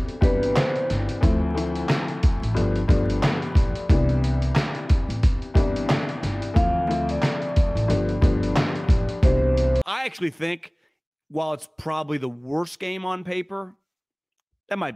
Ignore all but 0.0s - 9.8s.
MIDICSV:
0, 0, Header, 1, 5, 480
1, 0, Start_track
1, 0, Tempo, 666667
1, 885, Time_signature, 4, 2, 24, 8
1, 7068, End_track
2, 0, Start_track
2, 0, Title_t, "Vibraphone"
2, 0, Program_c, 0, 11
2, 170, Note_on_c, 0, 71, 78
2, 384, Note_off_c, 0, 71, 0
2, 402, Note_on_c, 0, 72, 81
2, 619, Note_off_c, 0, 72, 0
2, 4722, Note_on_c, 0, 77, 96
2, 5078, Note_off_c, 0, 77, 0
2, 5116, Note_on_c, 0, 74, 74
2, 6623, Note_off_c, 0, 74, 0
2, 6651, Note_on_c, 0, 72, 99
2, 7068, Note_off_c, 0, 72, 0
2, 7068, End_track
3, 0, Start_track
3, 0, Title_t, "Upright piano"
3, 0, Program_c, 1, 0
3, 0, Note_on_c, 1, 36, 92
3, 0, Note_on_c, 1, 47, 80
3, 0, Note_on_c, 1, 52, 79
3, 0, Note_on_c, 1, 55, 81
3, 0, Note_on_c, 1, 62, 100
3, 85, Note_off_c, 1, 36, 0
3, 87, Note_off_c, 1, 52, 0
3, 90, Note_off_c, 1, 55, 0
3, 91, Note_off_c, 1, 47, 0
3, 93, Note_off_c, 1, 62, 0
3, 150, Note_on_c, 1, 36, 95
3, 153, Note_on_c, 1, 52, 80
3, 158, Note_on_c, 1, 55, 84
3, 164, Note_on_c, 1, 47, 85
3, 166, Note_on_c, 1, 62, 109
3, 828, Note_off_c, 1, 36, 0
3, 830, Note_off_c, 1, 52, 0
3, 832, Note_off_c, 1, 55, 0
3, 835, Note_off_c, 1, 47, 0
3, 836, Note_off_c, 1, 62, 0
3, 867, Note_on_c, 1, 38, 91
3, 871, Note_on_c, 1, 53, 84
3, 875, Note_on_c, 1, 57, 85
3, 880, Note_on_c, 1, 60, 75
3, 884, Note_on_c, 1, 64, 95
3, 1099, Note_off_c, 1, 38, 0
3, 1102, Note_off_c, 1, 53, 0
3, 1104, Note_off_c, 1, 57, 0
3, 1106, Note_off_c, 1, 60, 0
3, 1108, Note_off_c, 1, 64, 0
3, 1111, Note_on_c, 1, 38, 89
3, 1114, Note_on_c, 1, 53, 85
3, 1119, Note_on_c, 1, 57, 86
3, 1124, Note_on_c, 1, 60, 85
3, 1127, Note_on_c, 1, 64, 94
3, 1824, Note_off_c, 1, 53, 0
3, 1828, Note_off_c, 1, 57, 0
3, 1831, Note_on_c, 1, 43, 93
3, 1835, Note_on_c, 1, 53, 85
3, 1838, Note_off_c, 1, 38, 0
3, 1839, Note_on_c, 1, 57, 85
3, 1844, Note_off_c, 1, 60, 0
3, 1844, Note_on_c, 1, 59, 86
3, 1846, Note_off_c, 1, 64, 0
3, 1847, Note_on_c, 1, 62, 101
3, 1996, Note_off_c, 1, 43, 0
3, 1997, Note_off_c, 1, 53, 0
3, 2000, Note_off_c, 1, 57, 0
3, 2002, Note_off_c, 1, 59, 0
3, 2004, Note_off_c, 1, 62, 0
3, 2073, Note_on_c, 1, 43, 89
3, 2077, Note_on_c, 1, 53, 82
3, 2082, Note_on_c, 1, 57, 84
3, 2086, Note_on_c, 1, 59, 89
3, 2090, Note_on_c, 1, 62, 103
3, 2750, Note_off_c, 1, 43, 0
3, 2752, Note_off_c, 1, 53, 0
3, 2754, Note_off_c, 1, 57, 0
3, 2756, Note_off_c, 1, 59, 0
3, 2758, Note_off_c, 1, 62, 0
3, 2808, Note_on_c, 1, 36, 88
3, 2812, Note_on_c, 1, 52, 81
3, 2817, Note_on_c, 1, 55, 83
3, 2821, Note_on_c, 1, 59, 83
3, 2824, Note_on_c, 1, 62, 97
3, 3924, Note_off_c, 1, 36, 0
3, 3926, Note_off_c, 1, 52, 0
3, 3928, Note_off_c, 1, 55, 0
3, 3931, Note_off_c, 1, 59, 0
3, 3932, Note_off_c, 1, 62, 0
3, 3989, Note_on_c, 1, 36, 93
3, 3993, Note_on_c, 1, 52, 80
3, 3998, Note_on_c, 1, 55, 83
3, 4002, Note_on_c, 1, 59, 86
3, 4006, Note_on_c, 1, 62, 109
3, 4668, Note_off_c, 1, 36, 0
3, 4670, Note_off_c, 1, 52, 0
3, 4672, Note_off_c, 1, 55, 0
3, 4674, Note_off_c, 1, 59, 0
3, 4676, Note_off_c, 1, 62, 0
3, 4704, Note_on_c, 1, 38, 90
3, 4709, Note_on_c, 1, 53, 86
3, 4713, Note_on_c, 1, 57, 78
3, 4717, Note_on_c, 1, 60, 77
3, 4722, Note_on_c, 1, 52, 95
3, 4937, Note_off_c, 1, 38, 0
3, 4940, Note_off_c, 1, 53, 0
3, 4942, Note_off_c, 1, 57, 0
3, 4945, Note_off_c, 1, 60, 0
3, 4947, Note_off_c, 1, 52, 0
3, 4947, Note_on_c, 1, 38, 88
3, 4951, Note_on_c, 1, 53, 88
3, 4956, Note_on_c, 1, 57, 86
3, 4959, Note_on_c, 1, 60, 85
3, 4965, Note_on_c, 1, 64, 94
3, 5666, Note_off_c, 1, 53, 0
3, 5671, Note_off_c, 1, 57, 0
3, 5673, Note_on_c, 1, 43, 94
3, 5676, Note_off_c, 1, 38, 0
3, 5677, Note_on_c, 1, 53, 84
3, 5682, Note_off_c, 1, 60, 0
3, 5682, Note_on_c, 1, 57, 80
3, 5685, Note_off_c, 1, 64, 0
3, 5686, Note_on_c, 1, 59, 88
3, 5691, Note_on_c, 1, 62, 103
3, 5837, Note_off_c, 1, 43, 0
3, 5839, Note_off_c, 1, 53, 0
3, 5841, Note_off_c, 1, 57, 0
3, 5843, Note_off_c, 1, 59, 0
3, 5845, Note_off_c, 1, 62, 0
3, 5914, Note_on_c, 1, 43, 89
3, 5918, Note_on_c, 1, 53, 82
3, 5922, Note_on_c, 1, 57, 83
3, 5926, Note_on_c, 1, 59, 94
3, 5932, Note_on_c, 1, 62, 106
3, 6590, Note_off_c, 1, 43, 0
3, 6592, Note_off_c, 1, 53, 0
3, 6594, Note_off_c, 1, 57, 0
3, 6596, Note_off_c, 1, 59, 0
3, 6599, Note_off_c, 1, 62, 0
3, 6652, Note_on_c, 1, 36, 89
3, 6656, Note_on_c, 1, 52, 80
3, 6660, Note_on_c, 1, 55, 80
3, 6665, Note_on_c, 1, 47, 81
3, 6669, Note_on_c, 1, 62, 98
3, 7068, Note_off_c, 1, 36, 0
3, 7068, Note_off_c, 1, 47, 0
3, 7068, Note_off_c, 1, 52, 0
3, 7068, Note_off_c, 1, 55, 0
3, 7068, Note_off_c, 1, 62, 0
3, 7068, End_track
4, 0, Start_track
4, 0, Title_t, "Upright bass"
4, 0, Program_c, 2, 32
4, 159, Note_on_c, 2, 31, 82
4, 374, Note_off_c, 2, 31, 0
4, 647, Note_on_c, 2, 31, 99
4, 767, Note_off_c, 2, 31, 0
4, 884, Note_on_c, 2, 38, 108
4, 1309, Note_off_c, 2, 38, 0
4, 1744, Note_on_c, 2, 33, 93
4, 1834, Note_off_c, 2, 33, 0
4, 1846, Note_on_c, 2, 31, 99
4, 2058, Note_off_c, 2, 31, 0
4, 2079, Note_on_c, 2, 31, 97
4, 2294, Note_off_c, 2, 31, 0
4, 2558, Note_on_c, 2, 33, 89
4, 2682, Note_off_c, 2, 33, 0
4, 2804, Note_on_c, 2, 36, 106
4, 3229, Note_off_c, 2, 36, 0
4, 3662, Note_on_c, 2, 33, 84
4, 3753, Note_off_c, 2, 33, 0
4, 3999, Note_on_c, 2, 31, 83
4, 4214, Note_off_c, 2, 31, 0
4, 4483, Note_on_c, 2, 31, 96
4, 4605, Note_off_c, 2, 31, 0
4, 4723, Note_on_c, 2, 38, 109
4, 5148, Note_off_c, 2, 38, 0
4, 5581, Note_on_c, 2, 33, 89
4, 5672, Note_off_c, 2, 33, 0
4, 5684, Note_on_c, 2, 31, 97
4, 5897, Note_off_c, 2, 31, 0
4, 5920, Note_on_c, 2, 31, 96
4, 6134, Note_off_c, 2, 31, 0
4, 6399, Note_on_c, 2, 33, 91
4, 6523, Note_off_c, 2, 33, 0
4, 6644, Note_on_c, 2, 36, 107
4, 7068, Note_off_c, 2, 36, 0
4, 7068, End_track
5, 0, Start_track
5, 0, Title_t, "Drums"
5, 61, Note_on_c, 9, 42, 36
5, 133, Note_off_c, 9, 42, 0
5, 159, Note_on_c, 9, 36, 91
5, 169, Note_on_c, 9, 42, 71
5, 231, Note_off_c, 9, 36, 0
5, 241, Note_off_c, 9, 42, 0
5, 309, Note_on_c, 9, 42, 55
5, 381, Note_off_c, 9, 42, 0
5, 404, Note_on_c, 9, 39, 94
5, 404, Note_on_c, 9, 42, 89
5, 410, Note_on_c, 9, 38, 117
5, 476, Note_off_c, 9, 39, 0
5, 476, Note_off_c, 9, 42, 0
5, 482, Note_off_c, 9, 38, 0
5, 544, Note_on_c, 9, 42, 37
5, 616, Note_off_c, 9, 42, 0
5, 647, Note_on_c, 9, 38, 36
5, 648, Note_on_c, 9, 42, 75
5, 719, Note_off_c, 9, 38, 0
5, 720, Note_off_c, 9, 42, 0
5, 783, Note_on_c, 9, 42, 55
5, 855, Note_off_c, 9, 42, 0
5, 884, Note_on_c, 9, 36, 113
5, 888, Note_on_c, 9, 42, 88
5, 956, Note_off_c, 9, 36, 0
5, 960, Note_off_c, 9, 42, 0
5, 1134, Note_on_c, 9, 42, 74
5, 1206, Note_off_c, 9, 42, 0
5, 1264, Note_on_c, 9, 42, 52
5, 1336, Note_off_c, 9, 42, 0
5, 1360, Note_on_c, 9, 39, 81
5, 1365, Note_on_c, 9, 38, 100
5, 1376, Note_on_c, 9, 42, 93
5, 1432, Note_off_c, 9, 39, 0
5, 1437, Note_off_c, 9, 38, 0
5, 1448, Note_off_c, 9, 42, 0
5, 1500, Note_on_c, 9, 42, 38
5, 1572, Note_off_c, 9, 42, 0
5, 1605, Note_on_c, 9, 42, 82
5, 1609, Note_on_c, 9, 36, 87
5, 1677, Note_off_c, 9, 42, 0
5, 1681, Note_off_c, 9, 36, 0
5, 1753, Note_on_c, 9, 42, 57
5, 1825, Note_off_c, 9, 42, 0
5, 1847, Note_on_c, 9, 42, 90
5, 1919, Note_off_c, 9, 42, 0
5, 1984, Note_on_c, 9, 42, 36
5, 2056, Note_off_c, 9, 42, 0
5, 2080, Note_on_c, 9, 36, 90
5, 2090, Note_on_c, 9, 42, 70
5, 2152, Note_off_c, 9, 36, 0
5, 2162, Note_off_c, 9, 42, 0
5, 2230, Note_on_c, 9, 42, 56
5, 2302, Note_off_c, 9, 42, 0
5, 2325, Note_on_c, 9, 39, 96
5, 2325, Note_on_c, 9, 42, 90
5, 2331, Note_on_c, 9, 38, 120
5, 2397, Note_off_c, 9, 39, 0
5, 2397, Note_off_c, 9, 42, 0
5, 2403, Note_off_c, 9, 38, 0
5, 2464, Note_on_c, 9, 42, 37
5, 2536, Note_off_c, 9, 42, 0
5, 2559, Note_on_c, 9, 36, 93
5, 2568, Note_on_c, 9, 42, 75
5, 2631, Note_off_c, 9, 36, 0
5, 2640, Note_off_c, 9, 42, 0
5, 2703, Note_on_c, 9, 42, 54
5, 2775, Note_off_c, 9, 42, 0
5, 2804, Note_on_c, 9, 36, 111
5, 2808, Note_on_c, 9, 42, 85
5, 2876, Note_off_c, 9, 36, 0
5, 2880, Note_off_c, 9, 42, 0
5, 2945, Note_on_c, 9, 42, 37
5, 3017, Note_off_c, 9, 42, 0
5, 3052, Note_on_c, 9, 42, 76
5, 3124, Note_off_c, 9, 42, 0
5, 3183, Note_on_c, 9, 42, 53
5, 3255, Note_off_c, 9, 42, 0
5, 3278, Note_on_c, 9, 39, 79
5, 3284, Note_on_c, 9, 38, 102
5, 3295, Note_on_c, 9, 42, 93
5, 3350, Note_off_c, 9, 39, 0
5, 3356, Note_off_c, 9, 38, 0
5, 3367, Note_off_c, 9, 42, 0
5, 3419, Note_on_c, 9, 42, 36
5, 3491, Note_off_c, 9, 42, 0
5, 3524, Note_on_c, 9, 42, 82
5, 3528, Note_on_c, 9, 36, 89
5, 3596, Note_off_c, 9, 42, 0
5, 3600, Note_off_c, 9, 36, 0
5, 3673, Note_on_c, 9, 42, 56
5, 3745, Note_off_c, 9, 42, 0
5, 3767, Note_on_c, 9, 42, 90
5, 3768, Note_on_c, 9, 36, 84
5, 3839, Note_off_c, 9, 42, 0
5, 3840, Note_off_c, 9, 36, 0
5, 3903, Note_on_c, 9, 42, 35
5, 3975, Note_off_c, 9, 42, 0
5, 3999, Note_on_c, 9, 36, 93
5, 4010, Note_on_c, 9, 42, 72
5, 4071, Note_off_c, 9, 36, 0
5, 4082, Note_off_c, 9, 42, 0
5, 4148, Note_on_c, 9, 42, 57
5, 4220, Note_off_c, 9, 42, 0
5, 4244, Note_on_c, 9, 39, 93
5, 4244, Note_on_c, 9, 42, 87
5, 4249, Note_on_c, 9, 38, 119
5, 4316, Note_off_c, 9, 39, 0
5, 4316, Note_off_c, 9, 42, 0
5, 4321, Note_off_c, 9, 38, 0
5, 4383, Note_on_c, 9, 42, 36
5, 4455, Note_off_c, 9, 42, 0
5, 4486, Note_on_c, 9, 38, 35
5, 4488, Note_on_c, 9, 42, 78
5, 4558, Note_off_c, 9, 38, 0
5, 4560, Note_off_c, 9, 42, 0
5, 4622, Note_on_c, 9, 42, 54
5, 4694, Note_off_c, 9, 42, 0
5, 4724, Note_on_c, 9, 36, 107
5, 4728, Note_on_c, 9, 42, 86
5, 4796, Note_off_c, 9, 36, 0
5, 4800, Note_off_c, 9, 42, 0
5, 4974, Note_on_c, 9, 42, 72
5, 5046, Note_off_c, 9, 42, 0
5, 5105, Note_on_c, 9, 42, 54
5, 5177, Note_off_c, 9, 42, 0
5, 5200, Note_on_c, 9, 39, 79
5, 5206, Note_on_c, 9, 38, 97
5, 5217, Note_on_c, 9, 42, 92
5, 5272, Note_off_c, 9, 39, 0
5, 5278, Note_off_c, 9, 38, 0
5, 5289, Note_off_c, 9, 42, 0
5, 5341, Note_on_c, 9, 42, 36
5, 5413, Note_off_c, 9, 42, 0
5, 5445, Note_on_c, 9, 42, 82
5, 5448, Note_on_c, 9, 36, 87
5, 5517, Note_off_c, 9, 42, 0
5, 5520, Note_off_c, 9, 36, 0
5, 5593, Note_on_c, 9, 42, 55
5, 5665, Note_off_c, 9, 42, 0
5, 5687, Note_on_c, 9, 42, 91
5, 5759, Note_off_c, 9, 42, 0
5, 5823, Note_on_c, 9, 42, 35
5, 5895, Note_off_c, 9, 42, 0
5, 5919, Note_on_c, 9, 36, 93
5, 5930, Note_on_c, 9, 42, 75
5, 5991, Note_off_c, 9, 36, 0
5, 6002, Note_off_c, 9, 42, 0
5, 6070, Note_on_c, 9, 42, 56
5, 6142, Note_off_c, 9, 42, 0
5, 6164, Note_on_c, 9, 39, 93
5, 6164, Note_on_c, 9, 42, 90
5, 6170, Note_on_c, 9, 38, 121
5, 6236, Note_off_c, 9, 39, 0
5, 6236, Note_off_c, 9, 42, 0
5, 6242, Note_off_c, 9, 38, 0
5, 6304, Note_on_c, 9, 42, 37
5, 6376, Note_off_c, 9, 42, 0
5, 6399, Note_on_c, 9, 36, 91
5, 6408, Note_on_c, 9, 42, 75
5, 6471, Note_off_c, 9, 36, 0
5, 6480, Note_off_c, 9, 42, 0
5, 6543, Note_on_c, 9, 42, 54
5, 6615, Note_off_c, 9, 42, 0
5, 6644, Note_on_c, 9, 36, 112
5, 6648, Note_on_c, 9, 42, 90
5, 6716, Note_off_c, 9, 36, 0
5, 6720, Note_off_c, 9, 42, 0
5, 6893, Note_on_c, 9, 42, 75
5, 6965, Note_off_c, 9, 42, 0
5, 7024, Note_on_c, 9, 42, 53
5, 7068, Note_off_c, 9, 42, 0
5, 7068, End_track
0, 0, End_of_file